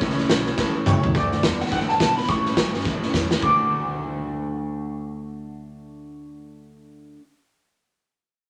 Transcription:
Already playing: C#4
0.00 C#2 A2 E3 A3 C#4 E4 A4, kick, snare
0.10 snare
0.17 A3 C#4 E4 A4, snare
0.29 B1 A2 F#3 A3 C#4 E4 A4, snare, hi-hat pedal
0.46 A3 C#4 E4 A4, snare
0.58 A1 A2 E3 A3 C#4 E4 A4, kick, snare
0.75 A3 C#4 E4 A4
0.86 C#2 A2 F#3 A3 C#4 E4 A4 C#5, hi-hat pedal, mid tom
1.03 A3 C#4 E4 A4, floor tom
1.15 D2 D3 A3 D4 F#4 A4 D5, kick, snare
1.31 D4 F#4 A4, snare
1.42 E2 D3 A3 B3 D4 F#4 A4, kick, snare, hi-hat pedal
1.60 D4 F#4 A4 F#5, snare
1.66 snare
1.71 F#2 D3 A3 D4 F#4 A4 F#5, kick, snare
1.80 snare
1.88 D4 F#4 A4 A5, snare
2.00 B2 D3 A3 B3 D4 F#4 A4, kick, snare, hi-hat pedal
2.17 D4 F#4 A4 B5, snare
2.23 snare
2.28 A2 E3 A3 C#4 E4 A4 C#6, kick, snare
2.45 A3 C#4 E4 A4, snare
2.56 G2 A2 E3 F#3 A3 C#4 E4 A4, kick, snare, hi-hat pedal
2.74 A3 C#4 E4 A4, snare
2.80 snare
2.85 F#2 A2 E3 A3 C#4 E4 A4, kick, snare
3.03 A3 C#4 E4 A4, snare
3.14 E2 A2 E3 F#3 A3 C#4 E4 A4, kick, snare, hi-hat pedal
3.31 A3 C#4 E4 A4, snare
3.41 D2 D3 A3 D6, kick
3.46 D4 F#4
3.50 A4

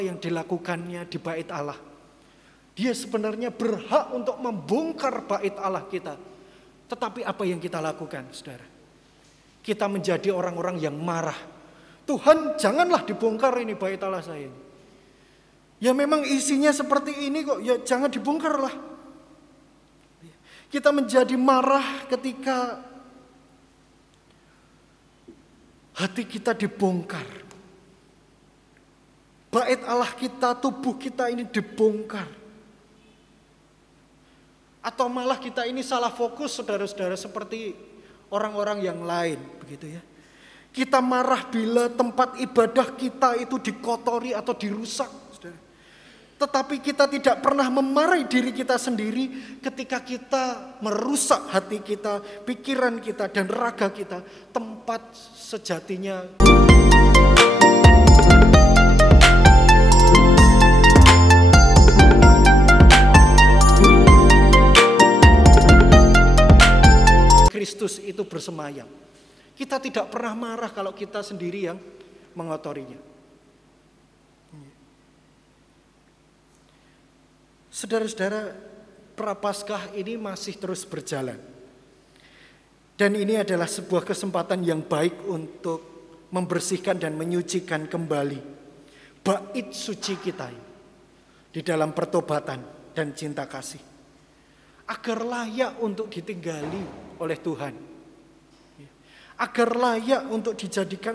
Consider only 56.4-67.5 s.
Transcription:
Already playing: G1 G3 A#3 D4 F4 A#4 D5
56.42 G3 A#3 F5 D6, closed hi-hat
56.47 D4 F4
56.69 G1 C6, kick
56.91 A#5, closed hi-hat
57.14 C5 C6, closed hi-hat
57.38 A#4 D6, clap, closed hi-hat
57.60 G3 A#3 D4 F4 D5 A#5, closed hi-hat
57.84 D2 F5 A#5, kick, closed hi-hat
58.07 G1 F5 A5, kick, closed hi-hat
58.15 cross-stick, closed hi-hat
58.23 F3, closed hi-hat
58.29 F1 A3 C4 A4 C5 F5 A5, kick, closed hi-hat
58.34 F4
58.42 cross-stick
58.53 F1 D#5 G5, kick
58.76 F5, closed hi-hat
58.99 D#5, closed hi-hat
59.11 F1, kick
59.22 F5, clap, closed hi-hat
59.45 F1 G5 A5, kick, closed hi-hat
59.69 A5, closed hi-hat
59.92 A#5, closed hi-hat
60.00 closed hi-hat
60.07 closed hi-hat
60.11 F3 A3 C6, closed hi-hat
60.16 C4 F4
60.37 F1 A#5 C6, kick, open hi-hat
60.61 A5, closed hi-hat
60.84 A#5, closed hi-hat
60.90 closed hi-hat
60.96 F2, kick, closed hi-hat
61.01 closed hi-hat
61.06 A5 C6, clap, closed hi-hat
61.30 A5, closed hi-hat
61.53 F1 F5 G5, kick, closed hi-hat
61.76 F1 A5, kick, closed hi-hat
61.88 cross-stick
61.96 G1 G3 A#3 G5, kick, closed hi-hat
62.00 D4 F4 A#4 D5
62.11 cross-stick
62.22 G1 F5 A#5, kick
62.45 G5, closed hi-hat
62.68 F5, closed hi-hat
62.80 G1, kick
62.92 G5, clap, closed hi-hat
63.14 G1 A5 C6, kick, closed hi-hat
63.38 A#5, closed hi-hat
63.61 D6, closed hi-hat
63.69 closed hi-hat
63.76 G3, closed hi-hat
63.83 A#3 D4 D6, closed hi-hat
63.87 F4
64.07 G1 C6, kick
64.30 A#5, closed hi-hat
64.53 C5 C6, closed hi-hat
64.76 A#4 D6, clap, closed hi-hat
64.98 G3 A#3 D4 F4 D5 A#5, closed hi-hat
65.22 D2 F5 A#5, kick, closed hi-hat
65.46 G1 F5 A5, kick, closed hi-hat
65.53 cross-stick, closed hi-hat
65.61 F3, closed hi-hat
65.67 F1 A3 C4 F4 A4 C5 F5 A5, kick, closed hi-hat
65.72 F4
65.80 cross-stick
65.92 F1 D#5 G5, kick
66.14 F5, closed hi-hat
66.38 D#5, closed hi-hat
66.50 F1, kick
66.61 F5, clap, closed hi-hat
66.83 F1 G5 A5, kick, closed hi-hat
67.07 A5, closed hi-hat
67.30 A#5, closed hi-hat
67.38 closed hi-hat

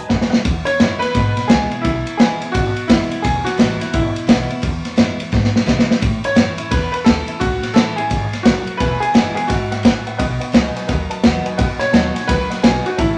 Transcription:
0.08 F#2 B4 D#5 F#5 G#5, kick, snare
0.21 snare
0.29 B4 D#5 F#5, muted upright bass stroke, snare
0.45 E2, kick, ride
0.65 C#5, ride
0.80 F#2 E3 G#3 B3 E4, snare, ride
0.99 E4 B4, muted upright bass stroke, snare, ride
1.04 B3
1.15 G#2 B2, kick, snare, ride
1.37 muted upright bass stroke, snare, ride
1.48 C#2 E3 G#3 B3 E4 G#4, kick, snare, ride
1.71 B3 E4, muted upright bass stroke, ride
1.81 B1 E2 E4, kick, ride
2.06 muted upright bass stroke, ride
2.17 F#1 E3 G#3 B3 E4 G#4, snare, ride
2.41 B3 E4, muted upright bass stroke, ride
2.52 G#1 B2 F#4, kick, ride
2.76 ride
2.88 F#1 E3 G#3 B3 E4, kick, snare, ride
3.11 B3 E4, muted upright bass stroke, ride
3.22 E1 E2 G#4, kick, ride
3.44 F#4, muted upright bass stroke, snare, ride
3.57 A1 E3 G#3 B3 E4, snare, ride
3.80 B3 E4, muted upright bass stroke, snare, ride
3.93 G#1 B2 E4, kick, ride
4.16 muted upright bass stroke, ride
4.27 B1 E3 G#3 B3 E4, kick, snare, ride
4.49 B3 E4, muted upright bass stroke, ride
4.62 E2, kick, ride
4.85 muted upright bass stroke, snare, ride
4.96 F#2 E3 G#3 B3 E4, snare, ride
5.19 B3 E4, muted upright bass stroke, ride
5.32 G#2 B2, kick, snare
5.44 snare
5.55 muted upright bass stroke, snare
5.66 B2 E3 G#3 B3 E4, kick, snare
5.79 snare
5.87 B3 E4, muted upright bass stroke, snare
6.01 A2, kick, ride
6.24 C#5, muted upright bass stroke, ride
6.35 F#2 E3 A3 C#4 E4, snare, ride
6.58 C#4 E4, muted upright bass stroke, ride
6.71 E2 B4, kick, ride
6.92 B4, ride
7.04 D#2 E3 A3 C#4 E4 A4, kick, snare, ride
7.27 C#4 E4, muted upright bass stroke, ride
7.40 C#2 A2 F#4, kick, ride
7.63 muted upright bass stroke, snare, ride
7.74 A1 E3 A3 C#4 E4 A4, snare, ride
7.96 C#4 E4 G#4, muted upright bass stroke, ride
8.10 G#1 G#2, kick, ride
8.33 muted upright bass stroke, snare, ride
8.43 F#1 F#2 F#4, kick, snare, ride
8.67 muted upright bass stroke, ride
8.77 E1 E2 B4 E5 G#5, kick, ride
9.00 G#4 B4 E5 G#5, ride
9.13 F#1 E3 G#3 B3 E4 B4 E5 F#5, snare, ride
9.35 B3 E4 G#4 B4 E5 F#5, muted upright bass stroke, ride
9.47 G#1 G#2 F#4 B4 E5 F#5, kick, snare, ride
9.71 B4 E5 F#5, snare, ride
9.83 A2 B4 E5 G#5, kick, snare, ride
10.06 B4 E5 F#5, muted upright bass stroke, ride
10.17 B1 B2 B4 D#5 F#5, kick, ride
10.39 B4 D#5 F#5, ride
10.52 C#2 F#3 B3 D#4 F#4 B4 D#5 G#5, snare, ride
10.75 B4 D#5 G#5, snare, ride
10.87 D#2 F#2 B4 D#5 F#5, kick, snare, ride
11.09 B4 D#5 A5, muted upright bass stroke, ride
11.23 E2 F#3 B3 D#4 F#4 B4 D#5 F#5, kick, snare, ride
11.45 D#4 F#4 B4 D#5 G#5, ride
11.57 F#2 B2 B4 D#5 F#5, kick, ride
11.79 B4 C#5 D#5 F#5, muted upright bass stroke, snare, ride
11.92 D#2 F#3 B3 D#4 F#4 B4 D#5 A5, snare, ride
12.14 D#4 F#4 B4 D#5 G#5, muted upright bass stroke, snare, ride
12.27 C#2 F#2 B4 D#5 F#5, kick, snare, ride
12.50 B4 D#5 F#5, muted upright bass stroke, snare, ride
12.62 B1 F#3 B3 D#4 F#4 G#4 B4 D#5 F#5, kick, snare, ride
12.84 D#4 F#4 B4 D#5 G#5, ride
12.97 A1 A2 E4 C#5 E5 A5, kick, ride

